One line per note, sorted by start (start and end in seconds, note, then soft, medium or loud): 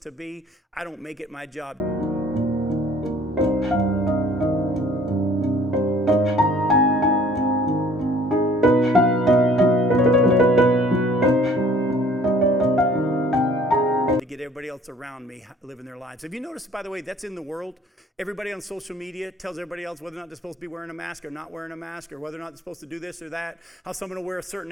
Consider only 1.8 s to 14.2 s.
1.80 3.35 D#2 soft
1.80 2.31 A#2 soft
1.80 1.98 D#3 soft
1.80 3.01 F#3 soft
1.80 3.42 F#4 medium
1.80 3.01 A#4 medium
1.80 3.37 C5 medium
1.80 3.41 D#5 medium
1.99 2.68 D#3 soft
2.35 3.37 A#2 soft
2.70 3.37 D#3 soft
3.03 3.39 A#3 soft
3.03 3.40 A#4 soft
3.37 6.03 C2 soft
3.37 4.70 D#4 soft
3.37 3.74 C5 medium
3.71 5.04 G2 soft
3.71 4.04 F5 medium
4.07 4.73 C3 soft
4.07 4.39 D#5 medium
4.40 5.70 D#3 soft
4.40 4.72 D#5 soft
4.74 5.40 C3 soft
5.07 6.04 G2 soft
5.42 6.06 C3 soft
5.73 6.06 G3 soft
5.73 6.08 C5 medium
6.07 8.59 G#2 medium
6.07 7.31 C5 medium
6.07 6.37 D#5 medium
6.38 7.63 D#3 soft
6.38 6.71 A#5 medium
6.70 7.33 C4 medium
6.70 7.00 G#5 medium
7.02 8.27 D#4 soft
7.02 7.32 G#5 medium
7.34 7.98 C4 soft
7.67 8.60 D#3 soft
7.99 8.61 C4 soft
8.31 8.62 D#4 medium
8.31 8.64 G#4 medium
8.63 9.26 B2 medium
8.63 9.89 D#4 medium
8.63 8.93 B4 medium
8.95 9.59 F#3 soft
8.95 9.28 F5 medium
9.27 9.91 B2 medium
9.27 9.57 D#5 medium
9.58 10.24 F#3 medium
9.58 9.93 D#5 medium
9.90 10.56 B2 medium
9.90 9.99 B4 medium
9.98 10.07 C#5 medium
10.06 10.15 B4 medium
10.13 10.22 C#5 medium
10.24 10.90 F#3 medium
10.24 10.31 B4 medium
10.30 10.39 C#5 medium
10.40 10.56 B4 medium
10.58 11.21 B2 soft
10.58 11.19 B4 medium
10.91 11.23 F#3 medium
11.22 11.88 C3 medium
11.22 13.30 D#4 medium
11.22 13.30 C5 medium
11.56 12.23 G3 soft
11.90 12.59 C3 soft
12.24 13.68 G3 medium
12.24 12.40 D#5 medium
12.41 12.58 D5 medium
12.60 13.32 C3 medium
12.60 12.77 D#5 medium
12.78 13.30 F5 medium
12.95 14.04 D#3 soft
13.33 14.05 C3 medium
13.33 13.69 G5 medium
13.71 14.09 G#4 medium
13.71 14.05 A#5 medium
14.08 14.20 C3 soft
14.08 14.20 D#4 medium
14.08 14.20 C5 medium